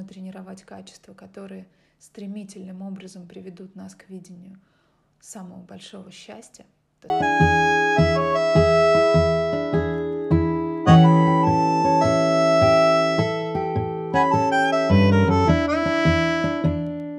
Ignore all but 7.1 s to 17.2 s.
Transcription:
7.10 7.35 E2 medium
7.10 7.99 E4 medium
7.10 7.40 G#4 medium
7.10 7.21 F#5 medium
7.20 8.53 D4 medium
7.20 8.00 G#5 loud
7.40 7.94 E2 medium
7.40 8.53 G#4 medium
7.98 8.52 E2 medium
7.98 8.94 E4 medium
7.98 8.19 E5 medium
8.18 8.38 C#5 medium
8.36 10.06 E5 loud
8.55 9.09 E2 medium
8.55 9.71 G#4 medium
8.95 10.31 E4 medium
9.14 9.68 E2 medium
9.53 10.85 D4 soft
9.73 10.26 E2 medium
9.73 10.86 G#4 medium
10.31 10.84 E2 medium
10.31 10.89 E4 medium
10.87 11.41 A2 medium
10.87 15.52 E3 medium
10.87 11.84 C#4 medium
10.87 11.26 G4 medium
10.87 12.04 A4 medium
10.87 10.94 C#5 medium
10.87 10.95 D#5 medium
10.87 11.08 F#5 loud
11.06 11.46 B5 medium
11.27 12.60 G4 medium
11.45 12.00 A2 medium
11.45 12.05 A5 medium
11.84 13.17 C#4 medium
12.03 12.57 A2 medium
12.03 13.17 A4 medium
12.03 13.72 E5 loud
12.61 13.15 A2 medium
12.61 13.16 G4 medium
13.18 13.72 A2 medium
13.18 14.32 A4 medium
13.55 15.47 G4 medium
13.76 14.30 A2 medium
14.14 15.47 C#4 medium
14.14 14.22 F#5 medium
14.14 14.22 G#5 medium
14.14 14.34 B5 loud
14.32 14.88 A2 medium
14.32 15.47 A4 medium
14.32 14.51 A5 medium
14.52 14.71 G5 loud
14.72 14.93 E5 medium
14.89 15.27 G2 medium
14.89 15.11 B4 medium
15.11 15.31 A#4 medium
15.28 15.47 F#2 medium
15.28 15.51 A4 medium
15.48 16.02 E2 medium
15.48 15.85 D4 medium
15.48 15.68 E4 medium
15.68 16.81 E4 loud
15.85 16.43 D4 medium
16.05 16.60 E2 medium
16.44 16.64 D4 medium
16.64 17.18 E2 medium
16.64 17.18 D4 medium

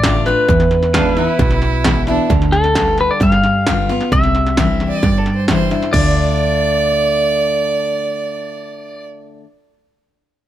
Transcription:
0.00 0.37 A1 medium
0.00 0.45 A2 medium
0.00 0.27 D5 loud
0.00 0.47 D5 medium
0.00 0.47 F5 medium
0.00 kick medium
0.00 snare loud
0.00 hi-hat pedal medium
0.04 0.26 D3 medium
0.04 0.26 A3 medium
0.04 0.26 D4 medium
0.04 0.26 F4 medium
0.26 0.49 D4 soft
0.26 0.48 F4 medium
0.26 1.58 B4 medium
0.26 snare soft
0.48 1.27 E2 medium
0.48 1.36 E2 medium
0.48 kick loud
0.48 snare soft
0.60 snare soft
0.71 snare soft
0.83 snare soft
0.94 1.16 E3 medium
0.94 1.16 G#3 medium
0.94 1.17 B3 medium
0.94 1.17 D4 medium
0.94 1.16 E4 medium
0.94 2.29 B4 medium
0.94 1.15 F5 medium
0.94 kick medium
0.94 snare loud
0.94 hi-hat pedal medium
1.15 1.39 B3 soft
1.15 1.39 E4 medium
1.15 2.05 E4 medium
1.15 2.29 E5 medium
1.15 snare soft
1.39 2.18 B1 medium
1.39 2.26 B2 medium
1.39 kick loud
1.39 snare soft
1.51 snare soft
1.62 snare soft
1.84 2.06 E3 medium
1.84 2.07 G#3 medium
1.84 2.07 B3 medium
1.84 2.07 E4 medium
1.84 kick medium
1.84 snare loud
1.84 hi-hat pedal medium
2.07 2.30 B3 soft
2.07 2.30 D4 medium
2.07 2.30 E4 medium
2.07 snare soft
2.30 3.09 D2 medium
2.30 2.75 D3 medium
2.30 kick loud
2.30 snare soft
2.42 snare soft
2.52 3.00 A4 medium
2.52 snare soft
2.64 snare soft
2.75 3.19 D3 medium
2.75 3.20 G3 medium
2.75 3.20 B3 medium
2.75 3.20 F4 medium
2.75 kick medium
2.75 snare loud
2.75 hi-hat pedal medium
2.98 3.11 B4 medium
2.98 snare soft
3.11 3.22 D5 medium
3.20 4.00 G2 medium
3.20 3.67 G3 medium
3.20 4.12 F5 medium
3.20 kick loud
3.20 snare soft
3.32 snare soft
3.44 snare soft
3.67 3.89 D3 medium
3.67 3.89 G3 medium
3.67 3.89 B3 medium
3.67 3.88 F4 medium
3.67 kick medium
3.67 snare loud
3.67 hi-hat pedal medium
3.89 4.12 B3 soft
3.89 4.11 F4 medium
3.89 snare soft
4.01 snare soft
4.12 4.91 C2 medium
4.12 4.99 C3 medium
4.12 5.02 E5 medium
4.12 kick loud
4.12 snare soft
4.24 snare soft
4.35 snare soft
4.46 snare soft
4.57 5.01 E3 medium
4.57 5.01 G3 medium
4.57 5.02 D4 medium
4.57 5.02 E4 medium
4.57 kick medium
4.57 snare medium
4.57 hi-hat pedal medium
4.80 snare soft
4.89 5.20 D5 medium
5.02 5.82 G2 medium
5.02 5.90 G2 medium
5.02 5.45 D5 medium
5.02 kick loud
5.02 snare soft
5.19 5.33 A4 medium
5.26 snare soft
5.35 5.49 C5 medium
5.48 5.71 E3 medium
5.48 5.71 G3 medium
5.48 5.71 D4 medium
5.48 5.69 E4 medium
5.48 5.83 C5 medium
5.48 kick medium
5.48 snare medium
5.48 hi-hat pedal medium
5.70 5.93 D4 soft
5.70 5.93 E4 medium
5.70 snare soft
5.83 snare soft
5.93 9.05 D2 medium
5.93 9.43 D3 medium
5.93 9.44 A3 medium
5.93 9.45 D4 medium
5.93 9.45 F4 medium
5.93 9.04 D5 medium
5.93 9.07 D5 loud
5.93 kick loud
5.93 crash medium

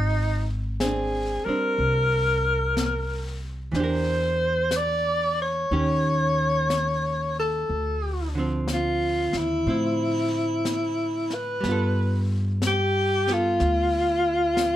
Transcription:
0.00 1.42 G#1 medium
0.00 0.49 D#4 medium
0.80 1.47 C4 soft
0.80 1.48 D4 soft
0.80 1.47 G#4 medium
0.80 brush sweep soft
0.80 snare soft
0.80 hi-hat pedal soft
1.45 3.74 G3 soft
1.45 3.75 C4 soft
1.45 3.75 D4 soft
1.45 3.41 A#4 medium
1.45 muted upright bass stroke soft
1.78 3.70 C2 medium
1.78 brush sweep soft
2.77 brush sweep soft
2.77 snare soft
2.77 hi-hat pedal medium
3.72 5.66 E2 medium
3.72 5.70 E3 soft
3.72 brush sweep soft
3.72 snare soft
3.76 5.72 D4 soft
3.76 4.78 C5 medium
3.80 5.72 G4 soft
3.80 5.76 A#4 soft
4.71 brush sweep soft
4.71 snare soft
4.71 hi-hat pedal soft
4.77 5.40 D5 medium
5.42 7.35 C#5 medium
5.71 7.66 D#2 medium
5.71 7.70 D#3 soft
5.71 7.71 C#4 soft
5.71 7.71 G4 soft
5.71 brush sweep soft
6.70 brush sweep soft
6.70 snare soft
6.70 hi-hat pedal soft
7.40 8.33 A4 medium
7.69 9.30 D2 medium
7.69 brush sweep soft
8.35 11.65 D3 soft
8.35 9.66 F3 soft
8.39 9.67 C4 soft
8.68 brush sweep soft
8.68 snare soft
8.68 hi-hat pedal soft
8.73 9.39 F4 medium
9.33 9.65 D#2 medium
9.33 snare soft
9.38 11.36 E4 medium
9.65 11.61 A2 medium
9.65 11.60 F3 soft
9.65 11.64 C4 soft
9.65 brush sweep soft
9.70 11.66 E4 soft
10.65 brush sweep soft
10.65 snare soft
10.65 hi-hat pedal soft
11.30 12.32 B4 medium
11.30 snare soft
11.60 13.57 G2 medium
11.60 14.75 G3 soft
11.60 brush sweep soft
11.60 snare soft
11.65 13.28 B3 soft
11.69 13.30 F4 soft
11.69 13.31 A4 soft
12.62 brush sweep soft
12.62 snare soft
12.62 hi-hat pedal soft
12.67 13.34 G4 medium
13.27 14.75 B3 soft
13.27 14.75 F4 soft
13.27 snare soft
13.32 14.75 F4 medium
13.32 14.75 A4 soft
13.60 14.75 D2 medium
13.60 brush sweep soft
13.60 snare soft
14.57 brush sweep soft
14.57 snare soft
14.57 hi-hat pedal medium

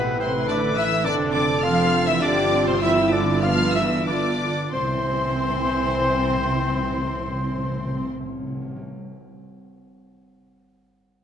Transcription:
0.00 1.04 A1 medium
0.00 0.21 B2 loud
0.00 1.06 A3 medium
0.00 0.21 B3 loud
0.00 1.04 E4 medium
0.00 0.19 B4 loud
0.00 1.06 B4 loud
0.20 0.48 C3 medium
0.20 0.47 C4 medium
0.20 0.33 C5 medium
0.20 0.27 C5 medium
0.20 0.29 C5 medium
0.20 0.48 C6 loud
0.47 0.77 D3 loud
0.47 0.61 D4 loud
0.47 0.78 D5 loud
0.47 0.57 D5 loud
0.47 0.55 D5 loud
0.47 0.77 D6 loud
0.76 1.06 E3 loud
0.76 1.07 E4 loud
0.76 1.06 E5 loud
0.76 0.84 E5 loud
0.76 1.06 E5 loud
0.76 1.06 E6 loud
1.05 2.23 F1 loud
1.05 1.33 D3 loud
1.05 1.63 C4 medium
1.05 1.34 D4 loud
1.05 1.63 D4 loud
1.05 2.06 A4 loud
1.05 1.34 D5 loud
1.05 1.14 D5 loud
1.05 1.13 D5 loud
1.05 1.13 D6 loud
1.34 1.42 D3 loud
1.34 1.47 D4 loud
1.34 1.63 D5 loud
1.34 1.66 D5 loud
1.34 1.42 D5 loud
1.34 1.63 D6 loud
1.63 2.07 F3 loud
1.63 2.21 C4 loud
1.63 2.21 D4 loud
1.63 2.09 F4 loud
1.63 2.08 F5 loud
1.63 2.06 F5 loud
1.63 2.09 F5 loud
1.63 2.07 F6 loud
2.07 2.22 E3 loud
2.07 2.23 E4 loud
2.07 2.21 E5 loud
2.07 2.23 E5 loud
2.07 2.22 E6 loud
2.21 4.50 G1 loud
2.21 2.66 D3 loud
2.21 3.42 C4 loud
2.21 2.68 D4 loud
2.21 3.43 F4 loud
2.21 2.82 G4 loud
2.21 2.66 D5 loud
2.21 2.67 D5 loud
2.21 2.66 D5 loud
2.21 2.67 D6 loud
2.66 2.73 C3 loud
2.66 2.81 C4 loud
2.66 2.72 C5 loud
2.66 2.83 C5 loud
2.66 2.74 C5 loud
2.66 2.82 C6 loud
2.81 2.90 E3 loud
2.81 3.13 E4 loud
2.81 3.42 E4 loud
2.81 3.12 E5 loud
2.81 3.14 E5 loud
2.81 2.91 E5 loud
2.81 3.13 E6 loud
3.11 3.43 D3 loud
3.11 3.44 D4 loud
3.11 3.19 D5 loud
3.11 3.45 D5 loud
3.11 3.43 D5 loud
3.11 3.44 D6 loud
3.42 4.36 G2 loud
3.42 3.75 F3 loud
3.42 4.05 B3 loud
3.42 4.07 D4 medium
3.42 3.74 F4 loud
3.42 4.06 F4 loud
3.42 3.50 F5 loud
3.42 3.75 F5 loud
3.42 3.75 F6 loud
3.73 4.07 E3 loud
3.73 4.08 E4 loud
3.73 4.06 E5 loud
3.73 3.83 E5 loud
3.73 4.07 E5 loud
3.73 4.07 E6 loud
4.06 4.72 D3 medium
4.06 4.49 B3 medium
4.06 4.72 D4 loud
4.06 4.49 F4 medium
4.06 4.22 F4 medium
4.06 4.71 D5 loud
4.06 4.72 D5 medium
4.06 4.71 D6 loud
4.72 8.08 C2 loud
4.72 4.80 C3 loud
4.72 8.08 E3 medium
4.72 8.08 C4 medium
4.72 8.09 C4 loud
4.72 8.08 E4 medium
4.72 8.08 C5 medium
4.72 8.08 C5 loud
4.72 8.08 C5 medium
4.72 8.07 C6 loud
4.72 8.08 C6 loud
4.81 4.88 C3 medium
4.89 4.96 C3 loud
4.96 5.03 C3 medium
5.03 5.11 C3 loud
5.12 5.19 C3 medium
5.20 5.27 C3 loud
5.27 5.34 C3 medium
5.34 5.42 C3 loud
5.43 5.50 C3 medium
5.50 5.57 C3 loud
5.57 5.65 C3 medium
5.65 5.72 C3 medium
5.72 5.79 C3 medium
5.79 5.86 C3 medium
5.86 5.94 C3 medium
5.94 6.01 C3 loud
6.01 6.09 C3 medium
6.09 6.16 C3 loud
6.16 6.24 C3 medium
6.24 6.31 C3 medium
6.31 6.38 C3 medium
6.38 6.45 C3 loud
6.45 6.53 C3 medium
6.53 6.60 C3 medium
6.61 6.68 C3 medium
6.68 6.75 C3 medium
6.75 6.83 C3 medium
6.83 6.90 C3 loud
6.90 6.98 C3 medium
6.98 7.05 C3 loud
7.05 7.12 C3 medium
7.13 7.20 C3 loud
7.20 7.27 C3 medium
7.28 7.35 C3 medium
7.35 7.43 C3 medium
7.43 7.50 C3 medium
7.51 7.58 C3 medium
7.58 7.65 C3 loud
7.65 7.71 C3 medium
7.71 7.79 C3 loud
7.79 7.86 C3 medium
7.86 7.94 C3 medium
7.94 8.01 C3 medium
8.01 8.08 C3 medium
8.09 8.16 C3 medium
8.17 8.24 C3 medium
8.24 8.32 C3 medium
8.32 8.39 C3 medium
8.39 8.47 C3 medium
8.47 8.54 C3 medium
8.54 8.62 C3 medium
8.62 8.69 C3 loud
8.69 8.76 C3 medium
8.76 8.83 C3 loud

